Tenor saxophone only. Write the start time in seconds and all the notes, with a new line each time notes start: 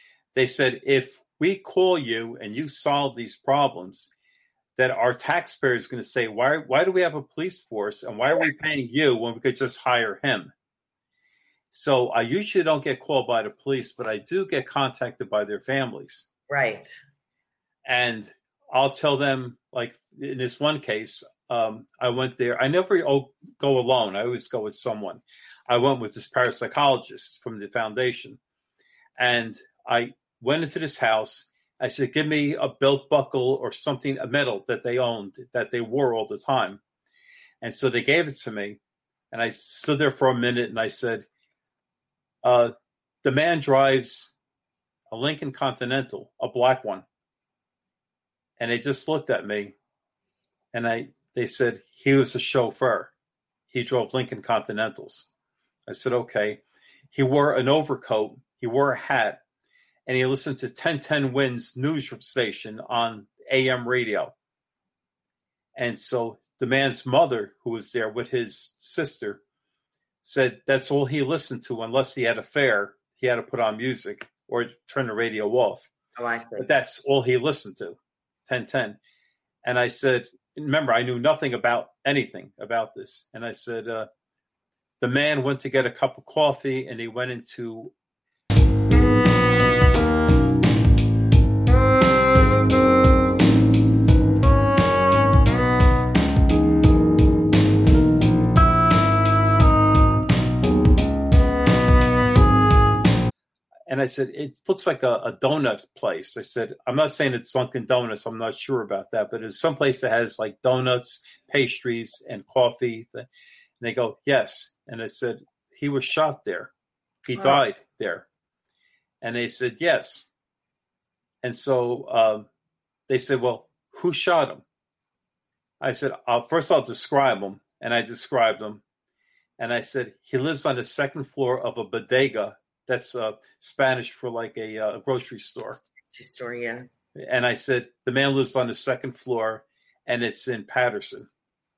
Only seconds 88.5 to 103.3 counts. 88.92 B3
89.96 A#3
91.68 C4
92.72 C4
94.43 C#4
95.46 B3
98.57 E4
99.61 D#4
101.33 B3
102.37 G#4